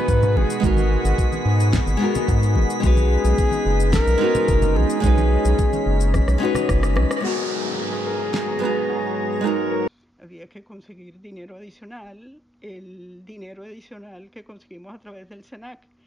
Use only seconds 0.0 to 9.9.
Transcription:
Already playing: B2 G#3 B3 D#4 F#4 G#4 B4 B6
0.08 G#2, kick, shaker
0.23 low conga, shaker
0.36 G#1 G#4, high conga
0.50 shaker
0.60 G#1 G#3 B3 D#4, kick, shaker
0.64 F#4 A#4
0.77 high conga, shaker
1.05 G#1, shaker
1.18 kick, shaker
1.32 high conga, shaker
1.45 G#2
1.60 shaker
1.73 kick, snare, high conga, shaker
1.87 G#1, shaker
1.97 G#3 B3 D#4
2.02 F#4 A#4
2.15 high conga, low conga, shaker
2.28 G#2, kick, shaker
2.43 shaker
2.56 G#1, high conga
2.70 shaker
2.80 B1 G#3 B3 C#4 D#4, kick, shaker
2.84 F#4 G#4 B4
2.97 high conga, shaker
3.24 B1, shaker
3.38 kick, shaker
3.51 high conga, shaker
3.65 F#1
3.80 shaker
3.93 A#4, kick, snare, high conga, shaker
4.07 B1, shaker
4.18 G#3 C#4 D#4
4.22 B3 F#4
4.35 high conga, low conga, shaker
4.48 F#1, kick, shaker
4.62 low conga, shaker
4.76 B1 G#4, high conga
4.90 shaker
5.00 B1 G#3 C#4 D#4, kick, shaker
5.05 F#4 B4
5.18 high conga, shaker
5.45 B1, shaker
5.59 kick, shaker
5.73 high conga, shaker
5.86 F#1
6.00 shaker
6.14 kick, cross-stick, high conga, shaker
6.28 B1, cross-stick, shaker
6.38 G#3 C#4 D#4
6.43 F#4 B4
6.55 cross-stick, high conga, low conga, shaker
6.69 F#1, kick, cross-stick, shaker
6.83 cross-stick, shaker
6.96 B1, cross-stick, high conga
7.11 cross-stick, shaker
7.21 G#2 F#3 G#3 B3 D#4 F#4 C#5 A#5 C#6, downlifter
7.25 F#4 G#4 A#4
7.79 G#4
8.07 A#4
8.34 snare
8.59 G#3 B3 D#4 B4
8.63 F#4 A#5
8.89 F#4
9.41 G#3 B3 D#4 G#4
9.45 F#4 A#4 A#5
9.72 A#4

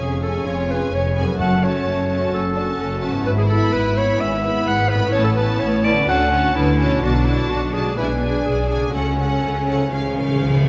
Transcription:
Already playing: F2 G#3 C#4 G#4 G#5
0.00 F1 F2 G#4
0.22 C#4 G#4 A4 G#5
0.45 F1 F2 F4 C#5
0.69 C#4 G#4 B4 G#5
0.92 F1 F2 C#4 C#5
1.15 B3 C#4 G#4 G#5
1.20 F#2
1.25 A3
1.29 C#4
1.34 F#4
1.39 F#1 F#2 A3 C#4 F#4 F#5 A5
1.62 C#4 F#4 C#5 A5
1.85 F#1 F#2
2.09 C#4 F#4 A5
2.32 F#1 F#2 C#4 A4
2.55 C#4 D4 F#4 A5
2.77 F#1 F#2 C#4 A4
3.01 A3 C#4 F#4 A5
3.07 G#2
3.12 B3
3.17 E4
3.25 G#1 G#2 E4 B4
3.38 G#4
3.48 B3 E4 A4 B5
3.73 G#1 G#2 B4
3.95 B3 E4 C#5 B5
4.18 G#1 G#2 C#4 E5
4.42 B3 E4 B5
4.66 G#1 G#2 F#5
4.89 B3 E4 B4 B5
4.95 A2
4.99 A3
5.04 C#4
5.08 E4 C#5
5.13 A1 A2 C#4 E4 A5
5.24 A4
5.35 C#4 E4 B4 A5
5.60 A1 A2 C#5
5.83 C#4 E4 D5 A5
5.90 D3
5.94 A3
5.98 C#4
6.03 D2 F#4 A5
6.07 D3 C#4 D4 F#4 F#5
6.31 C#4 F#4 A5
6.55 D2 D3 B3 E4
6.79 C#4 F#4 A5
6.85 B2
6.89 A3
6.94 D4
6.98 B1 F#4
7.03 B2 D4 F#4 A5
7.15 D4
7.25 D4 E4 F#4 A5
7.49 B1 B2 F#4
7.74 D4 F#4 G#4 A5
7.79 B2
7.84 G#3
7.89 D4
7.93 G#4
7.97 B1 B2 D4 E4 G#4 B4 G#5
8.21 D4 G#4 G#5
8.45 B1 B2 G#4
8.69 D4 G#4 G#5
8.75 C#3
8.80 A3
8.84 C#4
8.89 C#4 F#4
8.93 C#2 C#3 C#4 A4 F#5
9.19 C#4 A4 F#5
9.43 C#2 C#3
9.67 C#4 A4 F#5
9.73 C#3
9.78 G#3
9.82 C#4
9.87 F4
9.91 C#2 C#3 C#4 G#4 F5
10.00 C#3
10.14 C#3 C#4 G#4 F5
10.21 C#3
10.28 C#3
10.36 C#3
10.41 C#2 C#3
10.50 C#3
10.57 C#3
10.64 C#3 C#4 G#4

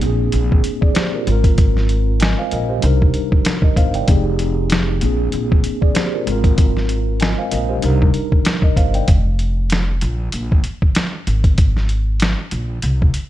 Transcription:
Already playing: A#2
0.00 A#1 A#3 C4 D4, closed hi-hat
0.06 G#4
0.32 A#1, closed hi-hat
0.52 kick
0.64 closed hi-hat
0.81 G#4 D5, kick
0.94 G4 C5, snare, closed hi-hat
1.15 F4 A#4
1.24 G#1 G#2 G#3, closed hi-hat
1.28 C4 F4
1.32 A#4
1.44 kick, closed hi-hat
1.58 kick, closed hi-hat
1.77 snare
1.89 closed hi-hat
2.20 D#5 G#5, snare, closed hi-hat
2.39 C5 F5
2.51 A#1 A#4 D#5, closed hi-hat
2.69 G4 C5
2.77 C3 G3
2.82 C2 D4 D#4, closed hi-hat
2.86 A#4
3.02 kick
3.14 closed hi-hat
3.32 kick
3.45 snare, closed hi-hat
3.62 A#4 D#5, kick
3.76 G1 C5 F5, kick, closed hi-hat
3.94 D5 G5, closed hi-hat
4.07 F1 F3 C4 D#4 G4, kick, closed hi-hat
4.11 G#4
4.39 closed hi-hat
4.70 snare, closed hi-hat
4.97 A#2 A#3, closed hi-hat
5.02 A#1 C4 D4
5.06 G#4
5.32 A#1, closed hi-hat
5.52 kick
5.64 closed hi-hat
5.81 G#4 D5, kick
5.94 G4 C5, snare, closed hi-hat
6.15 F4 A#4
6.23 G#1 G#2 G#3, closed hi-hat
6.28 C4 F4
6.32 A#4
6.44 kick, closed hi-hat
6.58 kick, closed hi-hat
6.77 snare
6.89 closed hi-hat
7.20 D#5 G#5, snare, closed hi-hat
7.38 C5 F5
7.51 A#1 A#4 D#5, closed hi-hat
7.69 G4 C5
7.77 C3 G3
7.81 C2 D4 D#4, closed hi-hat
7.86 A#4
8.02 kick
8.14 closed hi-hat
8.32 kick
8.45 snare, closed hi-hat
8.62 A#4 D#5, kick
8.77 G1 C5 F5, kick, closed hi-hat
8.94 D5 G5, closed hi-hat
9.08 F1, kick, closed hi-hat
9.39 closed hi-hat
9.70 snare, closed hi-hat
10.01 A#1, closed hi-hat
10.32 A#1, closed hi-hat
10.52 kick
10.64 closed hi-hat
10.82 kick
10.95 snare, closed hi-hat
11.27 G#1, closed hi-hat
11.44 kick, closed hi-hat
11.58 kick, closed hi-hat
11.77 snare
11.89 closed hi-hat
12.20 snare, closed hi-hat
12.51 A#1, closed hi-hat
12.82 C2, closed hi-hat
13.02 kick
13.14 closed hi-hat

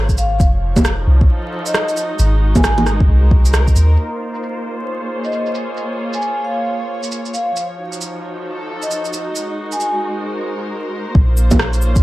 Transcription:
Already playing: G#1 A#3 F4 G#4 C5 C#5
0.09 kick, shaker
0.18 F5, shaker
0.40 F1 F3, kick, shaker
0.73 D#4, kick, low bongo, shaker
0.85 cross-stick, shaker
1.05 C2 F#4
1.18 A4, kick
1.66 D#5, shaker
1.74 cross-stick, shaker
1.88 shaker
1.97 shaker
2.19 G#1 G#3, shaker
2.56 G#5, kick, low bongo, shaker
2.64 cross-stick, shaker
2.78 A#4, low bongo
2.86 cross-stick, shaker
3.00 C5, kick
3.09 C2
3.31 kick
3.45 shaker
3.54 cross-stick, shaker
3.67 kick, shaker
3.76 D#2, shaker
3.98 A#3, shaker
4.03 F4
4.35 shaker
4.43 shaker
4.61 G#4
4.78 C#5
5.24 D#5, shaker
5.32 shaker
5.46 shaker
5.55 shaker
5.77 shaker
6.13 G#5, shaker
6.22 shaker
6.45 F5
7.03 shaker
7.12 shaker
7.26 shaker
7.34 F5, shaker
7.56 F3, shaker
7.77 D#4 F#4
7.93 shaker
8.01 shaker
8.39 A4
8.82 D#5, shaker
8.91 shaker
9.05 shaker
9.13 shaker
9.36 G#3, shaker
9.62 A#4
9.72 G#5, shaker
9.80 shaker
10.06 C5
11.15 A#1 A#3, kick
11.25 F4
11.37 cabasa
11.51 kick, low bongo, shaker
11.55 C#5
11.59 cross-stick
11.73 shaker
11.82 cabasa
11.96 G#4, kick, shaker

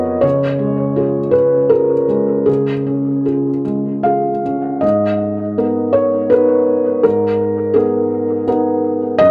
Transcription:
Already playing: F2 F3 B3 F4 G#4 A#4 B4 C#5 D#5
0.21 C#3 C#5
0.59 G#3
0.96 F4 G#4
1.31 C#4 B4
1.70 F4 G#4 A#4
2.08 G#3
2.46 C#3 G#4
2.87 C#4
3.26 F4 G#4
3.65 G#3
4.03 F4 G#4 F5
4.46 C#4
4.81 G#2 D#5
5.58 B3 D#4 A#4
5.93 C#5
6.30 B3 D#4 A#4 B4
7.03 G#2 A#4
7.74 B3 D#4 G#4 A#4
8.47 B3 D#4 A#4
9.18 F#2 D#5

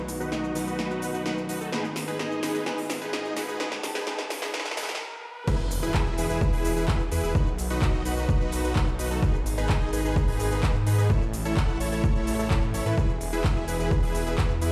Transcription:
Already playing: B1 B2 D#3 F#3 B3 D#4 F#4, riser
0.08 open hi-hat, shaker
0.20 B1 D#4 F#4 B4, shaker
0.32 B1 D#4 F#4 D#5, snare, shaker
0.44 shaker
0.54 B1 D#3 F#3 B3 D#4 F#4 B4, open hi-hat, shaker
0.67 B1 D#4 F#4 B4, shaker
0.79 B1 D#4 F#4 B4, snare, shaker
0.90 B1 D#4 F#4 B4, shaker
1.02 open hi-hat, shaker
1.14 B1 D#4 F#4 B4, shaker
1.26 B1 D#4 F#4 B4, snare, shaker
1.38 shaker
1.49 B1 D#4 F#4 B4, open hi-hat, shaker
1.61 B1 D#4 F#4 A4, shaker
1.71 G#1 G#2 D#3 G#3 B3 D#4 G#4 B4, snare, shaker
1.85 shaker
1.96 snare, open hi-hat, shaker
2.08 G#1 D#4 G#4 B4, shaker
2.19 G#1 D#4 G#4 D#5, snare, shaker
2.32 shaker
2.42 G#1 G#2 D#3 G#3 B3 D#4 G#4 B4, snare, open hi-hat, shaker
2.55 G#1 D#4 G#4 B4, shaker
2.65 G#1 G#2 D#3 G#3 B3 D#4 G#4 B4, snare, shaker
2.78 open hi-hat, shaker
2.90 snare, open hi-hat, shaker
3.01 G#1 D#4 G#4 B4, shaker
3.13 G#2 D#4 G#4 D#5, snare, shaker
3.25 shaker
3.35 G#1 G#2 D#3 G#3 B3 D#4 G#4 B4, snare, open hi-hat, shaker
3.48 G#2 D#4 G#4 B4, shaker
3.59 A1 G#2 C#3 D#3 G#3 B3 D#4 G#4 B4 A5, snare, shaker
3.72 snare, shaker
3.83 snare, open hi-hat, shaker
3.95 A1 D#4 G#4 B4, snare, shaker
4.06 A1 G#2 D#3 G#3 B3 D#4 G#4 B4, snare, shaker
4.19 snare, shaker
4.30 snare, open hi-hat, shaker
4.42 A1 D#4 G#4 B4, snare, shaker
4.53 A1 G#2 D#3 G#3 B3 D#4 G#4 B4, snare, shaker
4.60 snare
4.65 snare, shaker
4.71 snare
4.76 A1 G#2 D#3 G#3 B3 D#4 G#4 B4, snare, open hi-hat, shaker
4.83 snare
4.89 snare, shaker
4.95 snare
5.47 E1 B2 E3 G#3 E4 G#4 B4, kick, crash, impact, shaker
5.60 shaker
5.71 open hi-hat, shaker
5.83 E1 E4 G#4 B4, shaker
5.94 E1 E4 G#4 E5, kick, clap, shaker
6.07 shaker
6.18 E1 E4 G#4 B4, open hi-hat, shaker
6.30 E1 E4 G#4 B4, shaker
6.41 E1 E4 G#4 B4, kick, shaker
6.53 E1 E4 G#4 B4, open hi-hat, shaker
6.65 open hi-hat, shaker
6.76 E1 E4 G#4 B4, shaker
6.88 E1 E4 G#4 B4, kick, clap, shaker
7.00 shaker
7.12 E2 E4 G#4 B4, open hi-hat, shaker
7.23 E1 E4 G#4 B4, shaker
7.35 B1 B2 D#3 F#3 D#4 F#4 B4, kick, shaker
7.47 shaker
7.58 open hi-hat, shaker
7.70 B1 D#4 F#4 B4, shaker
7.82 B1 D#4 F#4 D#5, kick, clap, shaker
7.94 shaker
8.05 B1 D#4 F#4 B4, open hi-hat, shaker
8.17 B1 D#4 F#4 B4, shaker
8.29 B1 D#4 F#4 B4, kick, shaker
8.40 B1 D#4 F#4 B4, shaker
8.52 open hi-hat, shaker
8.64 B1 D#4 F#4 B4, shaker
8.76 B1 D#4 F#4 B4, kick, clap, shaker
8.88 shaker
8.99 B1 D#4 F#4 B4, open hi-hat, shaker
9.11 B1 D#4 F#4 A4, shaker
9.23 G#1 D#3 G#3 D#4 G#4 B4, kick, shaker
9.35 shaker
9.46 open hi-hat, shaker
9.58 G#1 D#4 G#4 B4, shaker
9.69 G#1 D#4 G#4 D#5, kick, clap, shaker
9.82 shaker
9.93 G#1 D#4 G#4 B4, open hi-hat, shaker
10.04 G#1 D#4 G#4 B4, shaker
10.16 G#1 D#4 G#4 B4, kick, shaker
10.28 G#1 D#4 G#4 B4, open hi-hat, shaker
10.40 open hi-hat, shaker
10.51 G#1 D#4 G#4 B4, shaker
10.63 G#2 D#4 G#4 B4, kick, clap, shaker
10.75 shaker
10.87 G#2 D#4 G#4 B4, open hi-hat, shaker
10.98 G#2 D#4 G#4 B4, shaker
11.10 A1 C#3 E3 A3 E4 A4 C#5, kick, shaker
11.22 shaker
11.33 open hi-hat, shaker
11.45 A1 E4 A4 C#5, shaker
11.57 A1 E4 A4 F#5, kick, clap, shaker
11.69 shaker
11.80 A1 E4 A4 C#5, open hi-hat, shaker
11.92 A1 E4 A4 C#5, shaker
12.04 A1 E4 A4 C#5, kick, shaker
12.15 A1 E4 A4 C#5, shaker
12.27 open hi-hat, shaker
12.39 A1 E4 A4 C#5, shaker
12.51 A2 E4 A4 C#5, kick, clap, shaker
12.63 shaker
12.74 A1 E4 A4 C#5, open hi-hat, shaker
12.86 A2 E4 A4 B4, shaker
12.97 E1 B2 G#3 E4 G#4 B4, kick, shaker
13.10 shaker
13.21 open hi-hat, shaker
13.33 E1 E4 G#4 B4, shaker
13.44 E1 E4 G#4 E5, kick, clap, shaker
13.56 shaker
13.68 E1 E4 G#4 B4, open hi-hat, shaker
13.80 E1 E4 G#4 B4, shaker
13.91 E1 E4 G#4 B4, kick, shaker
14.03 E1 E4 G#4 B4, open hi-hat, shaker
14.15 open hi-hat, shaker
14.26 E1 E4 G#4 B4, shaker
14.38 E2 E4 G#4 B4, kick, clap, shaker
14.50 shaker
14.62 E2 E4 G#4 B4, open hi-hat, shaker

